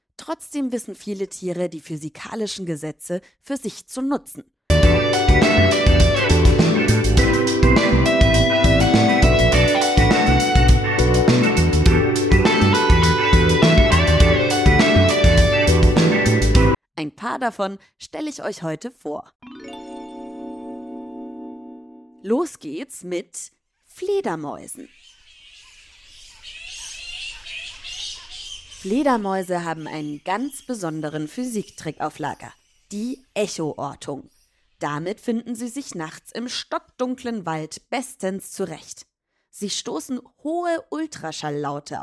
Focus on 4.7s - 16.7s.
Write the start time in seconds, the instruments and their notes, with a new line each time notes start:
Already playing: tine electric piano D4 F#4 G4 A4, lead electric guitar D5
4.70 muted clean electric guitar stroke, closed hi-hat
4.83 fretless electric bass E2, clean electric guitar D4 G4 A4, tine electric piano D4 F#4 G4 B4, kick, closed hi-hat
4.99 muted clean electric guitar stroke
5.13 lead electric guitar F#5, muted clean electric guitar stroke, closed hi-hat
5.28 fretless electric bass D2, tine electric piano D4 F#4 G4 B4, clean electric guitar D4 G4 B4, kick, closed hi-hat
5.41 clean electric guitar D4 G4 A4, lead electric guitar E5, snare
5.57 fretless electric bass F#2, muted clean electric guitar stroke
5.71 lead electric guitar D5, muted clean electric guitar stroke, closed hi-hat
5.87 fretless electric bass E2, clean electric guitar D4 G4 A4, kick, closed hi-hat
6.00 muted clean electric guitar stroke, kick, closed hi-hat
6.16 clean electric guitar D4 G4 A4, closed hi-hat
6.29 fretless electric bass E2, tine electric piano D4 F#4 G4 A4, muted clean electric guitar stroke, closed hi-hat
6.45 muted clean electric guitar stroke, kick, snare, closed hi-hat
6.58 fretless electric bass E3, muted clean electric guitar stroke, snare
6.75 clean electric guitar D4 G4 A4
6.88 fretless electric bass A2, muted clean electric guitar stroke, closed hi-hat
7.04 fretless electric bass G#1, muted clean electric guitar stroke, closed hi-hat
7.17 fretless electric bass A1, tine electric piano C4 E4 G4 B4, clean electric guitar C4 G4 B4, kick, closed hi-hat
7.33 muted clean electric guitar stroke, closed hi-hat
7.47 muted clean electric guitar stroke, closed hi-hat
7.63 fretless electric bass B1, tine electric piano B3 E4 G4 B4, clean electric guitar C4 G4 C5, kick, closed hi-hat
7.69 tine electric piano C4
7.75 clean electric guitar C4 G4 B4, lead electric guitar D5, snare
7.91 fretless electric bass C2, muted clean electric guitar stroke
8.05 lead electric guitar E5, muted clean electric guitar stroke, closed hi-hat
8.20 fretless electric bass A1, clean electric guitar C4 G4 B4, kick, closed hi-hat
8.34 muted clean electric guitar stroke, closed hi-hat
8.50 clean electric guitar C4 G4 B4
8.64 fretless electric bass A1, tine electric piano C4 E4 G4 D5, muted clean electric guitar stroke, kick, closed hi-hat
8.80 lead electric guitar F#5, muted clean electric guitar stroke, snare, closed hi-hat
8.92 fretless electric bass A2, muted clean electric guitar stroke, snare
9.08 clean electric guitar C4 G4 B4, closed hi-hat
9.22 fretless electric bass B1, tine electric piano D4 F#4 A4 B4, lead electric guitar E5, muted clean electric guitar stroke, kick, closed hi-hat
9.38 fretless electric bass A#1, muted clean electric guitar stroke, closed hi-hat
9.51 fretless electric bass B1, clean electric guitar D4 F#4 A4, lead electric guitar D5, closed hi-hat
9.68 muted clean electric guitar stroke, closed hi-hat
9.75 lead electric guitar G5
9.81 lead electric guitar F#5, muted clean electric guitar stroke, closed hi-hat
9.96 fretless electric bass A1, tine electric piano D4 F#4 A4 B4, clean electric guitar D4 F#4 B4, kick, closed hi-hat
10.10 clean electric guitar D4 F#4 A4, snare
10.26 fretless electric bass C2, muted clean electric guitar stroke, closed hi-hat
10.40 muted clean electric guitar stroke, closed hi-hat
10.55 fretless electric bass B1, clean electric guitar D4 F#4 A4, kick, closed hi-hat
10.68 muted clean electric guitar stroke, kick, closed hi-hat
10.84 clean electric guitar D4 F#4 A4
10.98 fretless electric bass B1, tine electric piano D4 F#4 A4 B4, muted clean electric guitar stroke, closed hi-hat
11.14 muted clean electric guitar stroke, closed hi-hat
11.27 fretless electric bass B2, muted clean electric guitar stroke, snare
11.43 clean electric guitar D4 F#4 A4, closed hi-hat
11.56 fretless electric bass E2, muted clean electric guitar stroke, closed hi-hat
11.72 fretless electric bass D#2, muted clean electric guitar stroke, closed hi-hat
11.85 fretless electric bass E2, tine electric piano D4 F#4 G4 A4, clean electric guitar D4 G4 A4, kick, closed hi-hat
12.01 muted clean electric guitar stroke
12.15 muted clean electric guitar stroke, closed hi-hat
12.31 fretless electric bass F#2, tine electric piano D4 F#4 G4 A4, clean electric guitar D4 G4 B4, kick, closed hi-hat
12.39 tine electric piano B4
12.45 clean electric guitar D4 G4 A4, lead electric guitar A4, snare
12.60 fretless electric bass G2, muted clean electric guitar stroke, closed hi-hat
12.73 lead electric guitar B4, muted clean electric guitar stroke, closed hi-hat
12.89 fretless electric bass E2, clean electric guitar D4 G4 A4, kick, closed hi-hat
13.03 lead electric guitar B4, muted clean electric guitar stroke, closed hi-hat
13.18 clean electric guitar D4 G4 A4
13.32 fretless electric bass E2, tine electric piano D4 F#4 G4 A4, muted clean electric guitar stroke, kick, closed hi-hat
13.48 muted clean electric guitar stroke, closed hi-hat
13.62 fretless electric bass E3, lead electric guitar E5, muted clean electric guitar stroke, snare
13.77 clean electric guitar D4 G4 A4, kick
13.90 fretless electric bass E2, clean electric guitar D4 G4 A4, lead electric guitar D5, closed hi-hat
14.07 fretless electric bass D#2, muted clean electric guitar stroke, closed hi-hat
14.19 fretless electric bass E2, tine electric piano D4 F#4 G4 A4, clean electric guitar D4 G4 A4, kick, closed hi-hat
14.36 lead electric guitar C5, muted clean electric guitar stroke
14.50 lead electric guitar F#5, muted clean electric guitar stroke, closed hi-hat
14.65 fretless electric bass D2, tine electric piano D4 F#4 G4 A4, clean electric guitar D4 G4 B4, kick, closed hi-hat
14.79 clean electric guitar D4 G4 A4, lead electric guitar E5, snare
14.95 fretless electric bass F#2, muted clean electric guitar stroke
15.08 lead electric guitar D5, muted clean electric guitar stroke, closed hi-hat
15.24 fretless electric bass E2, clean electric guitar D4 G4 A4, kick, snare, closed hi-hat
15.37 muted clean electric guitar stroke, kick, closed hi-hat
15.53 clean electric guitar D4 G4 A4
15.66 fretless electric bass E2, tine electric piano D4 F#4 G4 B4, muted clean electric guitar stroke, closed hi-hat
15.83 muted clean electric guitar stroke, kick, closed hi-hat
15.96 fretless electric bass E3, muted clean electric guitar stroke, snare
16.12 clean electric guitar D4 G4 A4
16.25 fretless electric bass A2, muted clean electric guitar stroke, closed hi-hat
16.41 fretless electric bass G#1, muted clean electric guitar stroke, closed hi-hat
16.54 fretless electric bass A1, clean electric guitar C4 G4 B4, tine electric piano C4 E4 G4 B4, kick, closed hi-hat
16.71 muted clean electric guitar stroke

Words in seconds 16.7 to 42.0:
Ein paar davon stelle ich euch heute vor. Los geht's mit Fledermäusen. Fledermäuse haben einen ganz besonderen Physiktrick auf Lager, die Echoortung. Damit finden sie sich nachts im stockdunklen Wald bestens zurecht. Sie stoßen hohe Ultraschalllaute